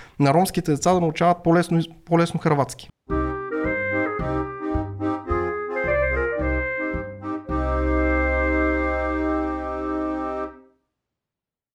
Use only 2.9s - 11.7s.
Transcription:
3.09 upright bass C2, accordion C4 D#4 G4, clarinet G4
3.50 accordion C4 D#4 G4, clarinet A#4
3.64 upright bass G2, clarinet C5
3.91 accordion C4 D#4 G4
4.06 clarinet G#4
4.18 upright bass C2, accordion C4 D#4 G4, clarinet G4
4.60 accordion C4 D#4 G4
4.74 upright bass G2
4.99 accordion C4 D#4 G4
5.26 accordion C4 F4 G#4
5.30 upright bass F2, clarinet G#4
5.68 accordion C4 F4 G#4
5.75 clarinet C5
5.84 upright bass C2, clarinet D5
5.90 clarinet C5 D5
6.02 clarinet C5
6.10 accordion C4 F4 G#4
6.16 clarinet A#4
6.32 accordion C4, clarinet D5
6.36 upright bass C2, accordion D#4 G4
6.42 clarinet C5
6.78 accordion C4 D#4 G4
6.94 upright bass G2
7.21 accordion C4 D#4 G4
7.47 upright bass C2, accordion C4 D#4 G4, clarinet C5

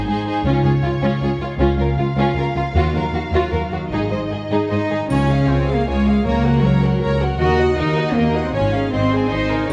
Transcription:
Already playing: harp G#2 C4 G#4
0.06 cello section G#2, harp D#4, viola section D#4, violin section G#4 C5
0.26 viola section D#4, violin section G#4 C5, harp G#4
0.45 double bass section C#2, cello section C#2, harp C#3, violin section C#4 C#5, viola section F4
0.64 cello section C#2, harp C#4, viola section F4, violin section G#4
0.84 cello section C#2, violin section F4, harp F4, viola section F4
1.01 cello section C#2, violin section C#4, viola section F4, harp G#4
1.21 cello section C#2, harp F4, viola section F4, violin section G#4
1.40 cello section C#2, harp G#3, violin section F4, viola section F4
1.59 double bass section C#2, cello section C#2, harp C#3, violin section C#4 F5, viola section F4
1.78 cello section C#2, harp A#3, viola section F4, violin section A#4
1.97 cello section C#2, harp F4, viola section F4, violin section F4
2.16 cello section C#2, violin section C#4, viola section F4, harp A#4
2.35 cello section C#2, harp F4, viola section F4, violin section A#4
2.55 cello section C#2, harp C#4, viola section F4, violin section F4
2.75 double bass section D#2, cello section D#2, harp D#3, violin section F4, viola section F#4
2.94 cello section D#2, harp F#3, viola section F#4, violin section A#4
3.13 cello section D#2, harp F4, viola section F#4, violin section F#4
3.32 cello section D#2, violin section F4, viola section F#4, harp A#4
3.52 cello section D#2, harp F4, viola section F#4, violin section A#4
3.71 cello section D#2, harp D#4, viola section F#4, violin section F#4
3.91 double bass section G#1, cello section G#2, harp G#2, violin section D#4 D#5, viola section G#4
4.10 cello section G#2, harp G#3, viola section G#4, violin section C5
4.31 cello section G#2, harp D#4, viola section G#4, violin section G#4
4.51 cello section G#2, violin section D#4, viola section G#4, harp C5
4.69 cello section G#2 D#4, harp D#4, viola section G#4, violin section C5
4.90 cello section G#2, harp D#3, violin section G#4, viola section G#4
5.08 double bass section C#2, harp C#3, timpani C#3, cello section C#4, viola section F4, violin section C#5 G#5, triangle
5.28 harp F4, viola section G#4, violin section F5
5.48 double bass section C#2, cello section C4, harp C#4, viola section F4, violin section C#5 G#5
5.68 viola section G#4, violin section F5
5.74 cello section A#3
5.86 double bass section C#2, cello section G#3, harp C#4, viola section F4, violin section C#5 G#5
6.06 harp F4, viola section G#4, violin section F5
6.24 double bass section C#2, timpani C#3, harp C#3, cello section A#3, viola section A#4, violin section C#5 A#5
6.45 harp F#4, viola section F#4, violin section A#4 F#5
6.62 double bass section C#2, cello section F#3, harp C#4, viola section A#4, violin section C#5 A#5
6.82 harp C4, viola section F#4, violin section A#4 F#5
7.01 double bass section C#2, harp C#4, viola section A#4, violin section C#5 A#5
7.20 harp F#4, viola section F#4, violin section A#4 F#5
7.39 double bass section D#2, harp D#3, viola section D#4, cello section F#4, violin section A#4 D#5
7.59 harp F#4, viola section F#4, violin section D#5 F#5
7.77 double bass section D#2, cello section D#4, harp D#4, viola section D#4, violin section A#4 D#5
7.96 harp C#4, viola section F#4, violin section D#5 F#5
8.15 double bass section D#2, cello section A#3, harp D#4, viola section D#4, violin section A#4 D#5
8.35 viola section F#4, harp F#4, violin section D#5 F#5
8.44 cello section C4
8.54 double bass section G#1, harp G#2, cello section C#4, viola section F4, violin section C#5 G#5
8.74 harp F4 G#4, viola section G#4, violin section F5
8.92 double bass section G#1, harp G#2, cello section C4, viola section C5, violin section D#5 C6
9.12 harp D#4, viola section G#4, violin section C5 G#5
9.30 double bass section G#1, harp D#3, cello section D#4, viola section C5, violin section D#5 C6
9.50 harp C#3, viola section A#4, violin section C5 G#5
9.69 harp C#3, cello section C#4

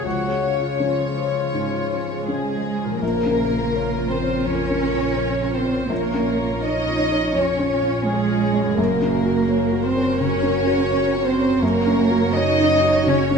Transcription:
Already playing: harp C#5, violin section C#5
0.05 felt piano C#2, cello section C#3, harp C#3, viola section F3, duduk F#4, violin section C#5
0.24 viola section G#3
0.42 viola section C#4, harp F5
0.61 viola section F4
0.79 harp F3, viola section C#4, felt piano C#4 F4 C#5, duduk F4
0.98 viola section G#3
1.17 viola section F3, harp G#4
1.36 viola section G#3
1.54 felt piano G#2, harp F3, viola section C#4
1.73 viola section F4
1.92 viola section C#4
2.10 viola section G#3
2.28 viola section F3, harp F3, cello section G#3, felt piano C#4 F4 C#5, violin section G#4
2.46 viola section G#3
2.64 viola section C#4
2.84 harp A#2, viola section F4
2.89 harp F3
2.93 harp C#3
2.97 viola section F4, harp A#4
3.01 double bass section A#1, felt piano A#1, cello section A#3, viola section A#4, violin section A#4
3.26 felt piano C#4
3.51 felt piano F4
3.74 felt piano C#5
3.98 felt piano F4
4.10 cello section C4, violin section C5
4.22 felt piano C#5
4.46 felt piano F2, cello section C#4, violin section C#5
4.70 felt piano C#4
4.94 felt piano F4
5.18 felt piano C#5
5.41 felt piano F4
5.54 cello section C4, violin section C5
5.65 felt piano C#5
5.89 felt piano A#1, double bass section A#1, cello section A#3, viola section F4 C#5, violin section A#4
6.14 felt piano C#4
6.39 felt piano F4
6.63 cello section D#4, felt piano C#5, violin section D#5
6.88 felt piano F4
7.11 felt piano C#5
7.35 felt piano F2, cello section C#4, violin section C#5
7.59 felt piano C#4
7.82 felt piano F4
8.06 cello section G#3, violin section G#4, felt piano C#5
8.30 felt piano F4
8.54 felt piano C#5
8.60 harp F#2
8.65 harp A#3
8.70 harp C#3
8.74 double bass section F#1, felt piano F#2, harp A#4
8.78 cello section A#3, viola section F#4 A#4, violin section A#4
9.02 felt piano C#4
9.25 felt piano F#4
9.49 felt piano C#5
9.72 felt piano F#4
9.85 cello section C4, violin section C5
9.96 felt piano C#5
10.19 felt piano C#3, cello section C#4, violin section C#5
10.43 felt piano C#4
10.66 felt piano F#4
10.91 felt piano C#5
11.14 felt piano F#4
11.25 cello section C4, violin section C5
11.39 felt piano C#5
11.61 double bass section F#1, felt piano F#2, cello section A#3, viola section F#4 C#5, violin section A#4
11.87 felt piano C#4
12.11 felt piano F#4
12.35 cello section D#4, felt piano C#5, violin section D#5
12.60 felt piano F#4
12.84 felt piano C#5
13.06 felt piano C#3, cello section C#4, violin section C#5
13.31 felt piano C#4

